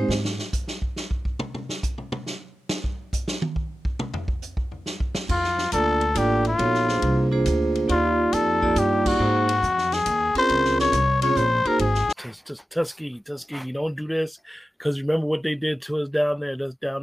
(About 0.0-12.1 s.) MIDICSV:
0, 0, Header, 1, 6, 480
1, 0, Start_track
1, 0, Key_signature, -2, "major"
1, 0, Tempo, 433526
1, 102, Time_signature, 3, 2, 24, 8
1, 13428, End_track
2, 0, Start_track
2, 0, Title_t, "Muted trumpet"
2, 0, Program_c, 0, 59
2, 5875, Note_on_c, 0, 65, 83
2, 6314, Note_off_c, 0, 65, 0
2, 6345, Note_on_c, 0, 69, 93
2, 6841, Note_on_c, 0, 67, 84
2, 6857, Note_off_c, 0, 69, 0
2, 7154, Note_off_c, 0, 67, 0
2, 7167, Note_on_c, 0, 65, 88
2, 8073, Note_off_c, 0, 65, 0
2, 8753, Note_on_c, 0, 65, 91
2, 9228, Note_on_c, 0, 69, 90
2, 9245, Note_off_c, 0, 65, 0
2, 9727, Note_on_c, 0, 67, 84
2, 9744, Note_off_c, 0, 69, 0
2, 10046, Note_on_c, 0, 66, 92
2, 10062, Note_off_c, 0, 67, 0
2, 10997, Note_on_c, 0, 68, 92
2, 11013, Note_off_c, 0, 66, 0
2, 11471, Note_off_c, 0, 68, 0
2, 11492, Note_on_c, 0, 72, 98
2, 11925, Note_off_c, 0, 72, 0
2, 11961, Note_on_c, 0, 73, 90
2, 12399, Note_off_c, 0, 73, 0
2, 12424, Note_on_c, 0, 73, 92
2, 12593, Note_on_c, 0, 72, 100
2, 12609, Note_off_c, 0, 73, 0
2, 12924, Note_on_c, 0, 70, 99
2, 12941, Note_off_c, 0, 72, 0
2, 13065, Note_off_c, 0, 70, 0
2, 13071, Note_on_c, 0, 68, 86
2, 13428, Note_off_c, 0, 68, 0
2, 13428, End_track
3, 0, Start_track
3, 0, Title_t, "Vibraphone"
3, 0, Program_c, 1, 11
3, 6338, Note_on_c, 1, 58, 57
3, 6342, Note_on_c, 1, 62, 47
3, 6344, Note_on_c, 1, 65, 49
3, 6347, Note_on_c, 1, 69, 49
3, 6347, Note_on_c, 1, 74, 59
3, 6630, Note_off_c, 1, 58, 0
3, 6632, Note_off_c, 1, 62, 0
3, 6633, Note_off_c, 1, 65, 0
3, 6635, Note_off_c, 1, 69, 0
3, 6635, Note_off_c, 1, 74, 0
3, 6809, Note_on_c, 1, 58, 64
3, 6812, Note_on_c, 1, 62, 56
3, 6817, Note_on_c, 1, 65, 60
3, 6821, Note_on_c, 1, 69, 54
3, 6823, Note_on_c, 1, 74, 77
3, 7106, Note_off_c, 1, 58, 0
3, 7108, Note_off_c, 1, 62, 0
3, 7110, Note_off_c, 1, 65, 0
3, 7112, Note_off_c, 1, 69, 0
3, 7113, Note_off_c, 1, 74, 0
3, 7285, Note_on_c, 1, 59, 60
3, 7287, Note_on_c, 1, 63, 48
3, 7291, Note_on_c, 1, 66, 54
3, 7292, Note_on_c, 1, 69, 50
3, 7296, Note_on_c, 1, 73, 69
3, 7584, Note_off_c, 1, 59, 0
3, 7586, Note_off_c, 1, 63, 0
3, 7587, Note_off_c, 1, 66, 0
3, 7588, Note_off_c, 1, 69, 0
3, 7590, Note_off_c, 1, 73, 0
3, 7614, Note_on_c, 1, 58, 53
3, 7616, Note_on_c, 1, 65, 48
3, 7617, Note_on_c, 1, 62, 51
3, 7623, Note_on_c, 1, 68, 53
3, 7626, Note_on_c, 1, 72, 58
3, 8035, Note_off_c, 1, 58, 0
3, 8036, Note_off_c, 1, 65, 0
3, 8037, Note_off_c, 1, 62, 0
3, 8040, Note_off_c, 1, 68, 0
3, 8041, Note_off_c, 1, 72, 0
3, 8096, Note_on_c, 1, 62, 58
3, 8100, Note_on_c, 1, 58, 57
3, 8103, Note_on_c, 1, 65, 61
3, 8108, Note_on_c, 1, 68, 67
3, 8110, Note_on_c, 1, 72, 72
3, 8706, Note_off_c, 1, 62, 0
3, 8709, Note_off_c, 1, 58, 0
3, 8710, Note_off_c, 1, 65, 0
3, 8712, Note_off_c, 1, 68, 0
3, 8714, Note_off_c, 1, 72, 0
3, 8723, Note_on_c, 1, 58, 60
3, 8731, Note_on_c, 1, 63, 57
3, 8735, Note_on_c, 1, 65, 56
3, 8735, Note_on_c, 1, 67, 62
3, 8738, Note_on_c, 1, 74, 71
3, 9472, Note_off_c, 1, 58, 0
3, 9476, Note_off_c, 1, 63, 0
3, 9478, Note_off_c, 1, 65, 0
3, 9478, Note_off_c, 1, 67, 0
3, 9480, Note_off_c, 1, 74, 0
3, 9541, Note_on_c, 1, 63, 57
3, 9543, Note_on_c, 1, 58, 67
3, 9545, Note_on_c, 1, 65, 60
3, 9547, Note_on_c, 1, 67, 66
3, 9550, Note_on_c, 1, 74, 82
3, 10149, Note_off_c, 1, 63, 0
3, 10150, Note_off_c, 1, 58, 0
3, 10151, Note_off_c, 1, 65, 0
3, 10152, Note_off_c, 1, 67, 0
3, 10154, Note_off_c, 1, 74, 0
3, 10177, Note_on_c, 1, 58, 58
3, 10181, Note_on_c, 1, 63, 59
3, 10185, Note_on_c, 1, 68, 54
3, 10186, Note_on_c, 1, 66, 56
3, 10189, Note_on_c, 1, 72, 73
3, 10471, Note_off_c, 1, 58, 0
3, 10473, Note_off_c, 1, 63, 0
3, 10475, Note_off_c, 1, 68, 0
3, 10476, Note_off_c, 1, 66, 0
3, 10477, Note_off_c, 1, 72, 0
3, 11462, Note_on_c, 1, 60, 73
3, 11469, Note_on_c, 1, 68, 64
3, 11470, Note_on_c, 1, 61, 62
3, 11470, Note_on_c, 1, 65, 62
3, 11478, Note_on_c, 1, 70, 77
3, 12067, Note_off_c, 1, 60, 0
3, 12071, Note_off_c, 1, 65, 0
3, 12071, Note_off_c, 1, 68, 0
3, 12072, Note_off_c, 1, 61, 0
3, 12076, Note_off_c, 1, 70, 0
3, 12418, Note_on_c, 1, 60, 60
3, 12422, Note_on_c, 1, 61, 56
3, 12427, Note_on_c, 1, 65, 67
3, 12432, Note_on_c, 1, 68, 59
3, 12437, Note_on_c, 1, 73, 73
3, 12561, Note_off_c, 1, 60, 0
3, 12563, Note_off_c, 1, 61, 0
3, 12566, Note_off_c, 1, 65, 0
3, 12568, Note_off_c, 1, 68, 0
3, 12571, Note_off_c, 1, 73, 0
3, 12899, Note_on_c, 1, 58, 66
3, 12899, Note_on_c, 1, 63, 65
3, 12905, Note_on_c, 1, 66, 61
3, 12908, Note_on_c, 1, 68, 64
3, 12913, Note_on_c, 1, 72, 81
3, 13041, Note_off_c, 1, 58, 0
3, 13041, Note_off_c, 1, 63, 0
3, 13044, Note_off_c, 1, 66, 0
3, 13045, Note_off_c, 1, 68, 0
3, 13048, Note_off_c, 1, 72, 0
3, 13428, End_track
4, 0, Start_track
4, 0, Title_t, "Upright bass"
4, 0, Program_c, 2, 32
4, 94, Note_on_c, 2, 44, 78
4, 411, Note_off_c, 2, 44, 0
4, 5857, Note_on_c, 2, 41, 80
4, 6324, Note_off_c, 2, 41, 0
4, 6338, Note_on_c, 2, 38, 82
4, 6805, Note_off_c, 2, 38, 0
4, 6811, Note_on_c, 2, 33, 87
4, 7282, Note_off_c, 2, 33, 0
4, 7293, Note_on_c, 2, 34, 79
4, 7763, Note_off_c, 2, 34, 0
4, 7772, Note_on_c, 2, 36, 85
4, 8243, Note_off_c, 2, 36, 0
4, 8261, Note_on_c, 2, 38, 95
4, 8728, Note_off_c, 2, 38, 0
4, 8738, Note_on_c, 2, 39, 83
4, 9206, Note_off_c, 2, 39, 0
4, 9220, Note_on_c, 2, 41, 87
4, 9687, Note_off_c, 2, 41, 0
4, 9694, Note_on_c, 2, 43, 91
4, 10164, Note_off_c, 2, 43, 0
4, 10179, Note_on_c, 2, 44, 84
4, 10646, Note_off_c, 2, 44, 0
4, 10656, Note_on_c, 2, 41, 88
4, 11124, Note_off_c, 2, 41, 0
4, 11138, Note_on_c, 2, 39, 80
4, 11440, Note_off_c, 2, 39, 0
4, 11616, Note_on_c, 2, 37, 72
4, 12083, Note_off_c, 2, 37, 0
4, 12093, Note_on_c, 2, 36, 80
4, 12561, Note_off_c, 2, 36, 0
4, 12572, Note_on_c, 2, 34, 89
4, 12876, Note_off_c, 2, 34, 0
4, 13058, Note_on_c, 2, 32, 83
4, 13358, Note_off_c, 2, 32, 0
4, 13428, End_track
5, 0, Start_track
5, 0, Title_t, "Muted upright bass strokes"
5, 11455, Note_on_c, 9, 29, 40
5, 11565, Note_off_c, 9, 29, 0
5, 12899, Note_on_c, 9, 29, 39
5, 13009, Note_off_c, 9, 29, 0
5, 13375, Note_on_c, 9, 29, 40
5, 13428, Note_off_c, 9, 29, 0
5, 13428, End_track
6, 0, Start_track
6, 0, Title_t, "Drums"
6, 115, Note_on_c, 9, 38, 94
6, 226, Note_off_c, 9, 38, 0
6, 274, Note_on_c, 9, 38, 75
6, 385, Note_off_c, 9, 38, 0
6, 429, Note_on_c, 9, 38, 41
6, 540, Note_off_c, 9, 38, 0
6, 585, Note_on_c, 9, 44, 56
6, 589, Note_on_c, 9, 36, 77
6, 695, Note_off_c, 9, 44, 0
6, 700, Note_off_c, 9, 36, 0
6, 749, Note_on_c, 9, 38, 40
6, 860, Note_off_c, 9, 38, 0
6, 908, Note_on_c, 9, 36, 61
6, 1019, Note_off_c, 9, 36, 0
6, 1067, Note_on_c, 9, 38, 43
6, 1178, Note_off_c, 9, 38, 0
6, 1227, Note_on_c, 9, 36, 68
6, 1337, Note_off_c, 9, 36, 0
6, 1386, Note_on_c, 9, 36, 62
6, 1497, Note_off_c, 9, 36, 0
6, 1544, Note_on_c, 9, 47, 89
6, 1655, Note_off_c, 9, 47, 0
6, 1711, Note_on_c, 9, 47, 76
6, 1822, Note_off_c, 9, 47, 0
6, 1875, Note_on_c, 9, 38, 49
6, 1986, Note_off_c, 9, 38, 0
6, 2027, Note_on_c, 9, 44, 50
6, 2030, Note_on_c, 9, 36, 76
6, 2138, Note_off_c, 9, 44, 0
6, 2141, Note_off_c, 9, 36, 0
6, 2192, Note_on_c, 9, 47, 45
6, 2303, Note_off_c, 9, 47, 0
6, 2350, Note_on_c, 9, 47, 93
6, 2460, Note_off_c, 9, 47, 0
6, 2507, Note_on_c, 9, 38, 47
6, 2618, Note_off_c, 9, 38, 0
6, 2983, Note_on_c, 9, 38, 100
6, 3094, Note_off_c, 9, 38, 0
6, 3146, Note_on_c, 9, 36, 68
6, 3256, Note_off_c, 9, 36, 0
6, 3465, Note_on_c, 9, 36, 72
6, 3465, Note_on_c, 9, 44, 61
6, 3575, Note_off_c, 9, 44, 0
6, 3576, Note_off_c, 9, 36, 0
6, 3628, Note_on_c, 9, 38, 80
6, 3739, Note_off_c, 9, 38, 0
6, 3786, Note_on_c, 9, 48, 84
6, 3896, Note_off_c, 9, 48, 0
6, 3942, Note_on_c, 9, 36, 68
6, 4053, Note_off_c, 9, 36, 0
6, 4262, Note_on_c, 9, 36, 73
6, 4373, Note_off_c, 9, 36, 0
6, 4422, Note_on_c, 9, 47, 95
6, 4533, Note_off_c, 9, 47, 0
6, 4579, Note_on_c, 9, 43, 83
6, 4690, Note_off_c, 9, 43, 0
6, 4739, Note_on_c, 9, 36, 74
6, 4849, Note_off_c, 9, 36, 0
6, 4893, Note_on_c, 9, 44, 51
6, 5004, Note_off_c, 9, 44, 0
6, 5060, Note_on_c, 9, 36, 67
6, 5170, Note_off_c, 9, 36, 0
6, 5221, Note_on_c, 9, 43, 32
6, 5331, Note_off_c, 9, 43, 0
6, 5380, Note_on_c, 9, 38, 43
6, 5491, Note_off_c, 9, 38, 0
6, 5540, Note_on_c, 9, 36, 69
6, 5651, Note_off_c, 9, 36, 0
6, 5698, Note_on_c, 9, 38, 93
6, 5808, Note_off_c, 9, 38, 0
6, 5860, Note_on_c, 9, 36, 68
6, 5860, Note_on_c, 9, 49, 65
6, 5971, Note_off_c, 9, 36, 0
6, 5971, Note_off_c, 9, 49, 0
6, 6020, Note_on_c, 9, 38, 25
6, 6131, Note_off_c, 9, 38, 0
6, 6178, Note_on_c, 9, 38, 41
6, 6289, Note_off_c, 9, 38, 0
6, 6330, Note_on_c, 9, 44, 61
6, 6330, Note_on_c, 9, 51, 59
6, 6441, Note_off_c, 9, 44, 0
6, 6441, Note_off_c, 9, 51, 0
6, 6654, Note_on_c, 9, 51, 41
6, 6765, Note_off_c, 9, 51, 0
6, 6814, Note_on_c, 9, 44, 42
6, 6814, Note_on_c, 9, 51, 66
6, 6925, Note_off_c, 9, 44, 0
6, 6925, Note_off_c, 9, 51, 0
6, 7138, Note_on_c, 9, 51, 38
6, 7249, Note_off_c, 9, 51, 0
6, 7298, Note_on_c, 9, 51, 55
6, 7409, Note_off_c, 9, 51, 0
6, 7463, Note_on_c, 9, 38, 21
6, 7573, Note_off_c, 9, 38, 0
6, 7622, Note_on_c, 9, 38, 40
6, 7733, Note_off_c, 9, 38, 0
6, 7774, Note_on_c, 9, 51, 59
6, 7885, Note_off_c, 9, 51, 0
6, 8255, Note_on_c, 9, 44, 49
6, 8255, Note_on_c, 9, 51, 53
6, 8366, Note_off_c, 9, 44, 0
6, 8366, Note_off_c, 9, 51, 0
6, 8585, Note_on_c, 9, 51, 39
6, 8695, Note_off_c, 9, 51, 0
6, 8738, Note_on_c, 9, 51, 54
6, 8849, Note_off_c, 9, 51, 0
6, 9218, Note_on_c, 9, 44, 51
6, 9218, Note_on_c, 9, 51, 64
6, 9329, Note_off_c, 9, 44, 0
6, 9329, Note_off_c, 9, 51, 0
6, 9548, Note_on_c, 9, 36, 44
6, 9659, Note_off_c, 9, 36, 0
6, 9700, Note_on_c, 9, 44, 57
6, 9700, Note_on_c, 9, 51, 58
6, 9811, Note_off_c, 9, 44, 0
6, 9811, Note_off_c, 9, 51, 0
6, 10029, Note_on_c, 9, 36, 70
6, 10029, Note_on_c, 9, 49, 69
6, 10140, Note_off_c, 9, 36, 0
6, 10140, Note_off_c, 9, 49, 0
6, 10505, Note_on_c, 9, 51, 61
6, 10616, Note_off_c, 9, 51, 0
6, 10661, Note_on_c, 9, 44, 50
6, 10772, Note_off_c, 9, 44, 0
6, 10826, Note_on_c, 9, 38, 26
6, 10937, Note_off_c, 9, 38, 0
6, 10984, Note_on_c, 9, 51, 37
6, 10987, Note_on_c, 9, 38, 42
6, 11095, Note_off_c, 9, 51, 0
6, 11098, Note_off_c, 9, 38, 0
6, 11135, Note_on_c, 9, 44, 54
6, 11135, Note_on_c, 9, 51, 65
6, 11246, Note_off_c, 9, 44, 0
6, 11246, Note_off_c, 9, 51, 0
6, 11461, Note_on_c, 9, 51, 44
6, 11572, Note_off_c, 9, 51, 0
6, 11619, Note_on_c, 9, 51, 57
6, 11730, Note_off_c, 9, 51, 0
6, 11787, Note_on_c, 9, 38, 28
6, 11898, Note_off_c, 9, 38, 0
6, 11949, Note_on_c, 9, 38, 44
6, 12060, Note_off_c, 9, 38, 0
6, 12102, Note_on_c, 9, 44, 62
6, 12102, Note_on_c, 9, 51, 58
6, 12212, Note_off_c, 9, 44, 0
6, 12212, Note_off_c, 9, 51, 0
6, 12422, Note_on_c, 9, 51, 61
6, 12533, Note_off_c, 9, 51, 0
6, 12580, Note_on_c, 9, 44, 59
6, 12691, Note_off_c, 9, 44, 0
6, 12903, Note_on_c, 9, 51, 38
6, 13014, Note_off_c, 9, 51, 0
6, 13057, Note_on_c, 9, 51, 64
6, 13168, Note_off_c, 9, 51, 0
6, 13226, Note_on_c, 9, 38, 28
6, 13336, Note_off_c, 9, 38, 0
6, 13382, Note_on_c, 9, 38, 42
6, 13428, Note_off_c, 9, 38, 0
6, 13428, End_track
0, 0, End_of_file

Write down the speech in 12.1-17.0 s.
to, to Tuskegee. Tuskegee, don't do this because remember what they did to us down there. That's down